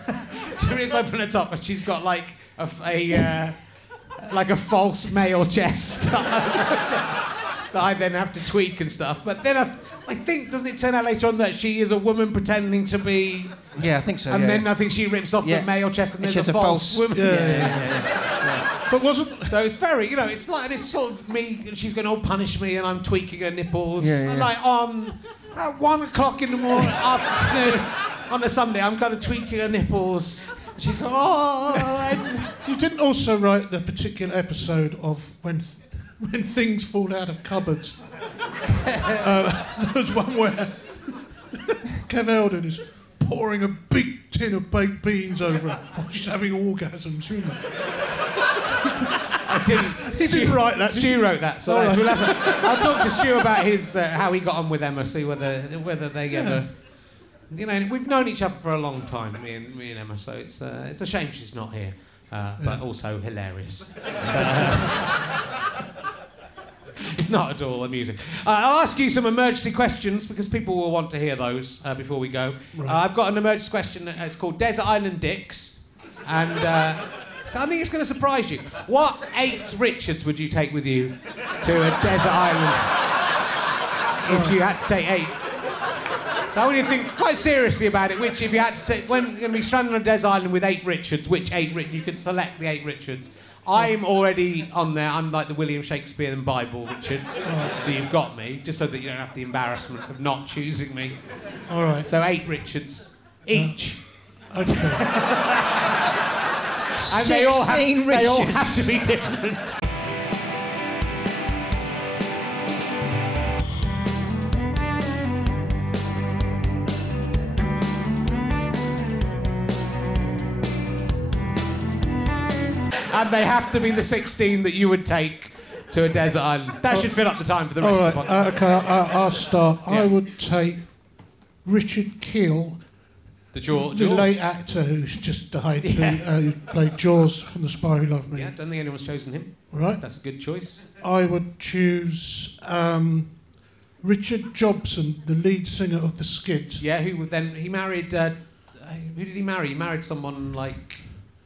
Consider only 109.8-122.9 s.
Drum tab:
CC |----------------|----------------|x---------------|----------------|
HH |x-x-x-x-x-x-x-xx|x-xxx-xx--------|--x-x-xxx-x-x-xx|x-x-x-xxx-x-x-xx|
SD |----o-------o---|----o---oo------|----o-------o---|----o-------o---|
T1 |----------------|-----------o----|----------------|----------------|
T2 |----------------|------------o---|----------------|----------------|
FT |----------------|--------------oo|----------------|----------------|
BD |o---------o---o-|o---------------|o-o-----o-o-----|o-o-----o-o-----|

CC |----------------|----------------|----------------|
HH |x-x-x-xxx-x-x-xx|x-x-x-xxx-x-x-xx|x-x-x-xxx-x-x-xx|
SD |----o-------o---|----o-------o---|----o-------o---|
T1 |----------------|----------------|----------------|
T2 |----------------|----------------|----------------|
FT |----------------|----------------|----------------|
BD |o-o-----o-o-----|o-o-----o-------|o-o-----o-o-----|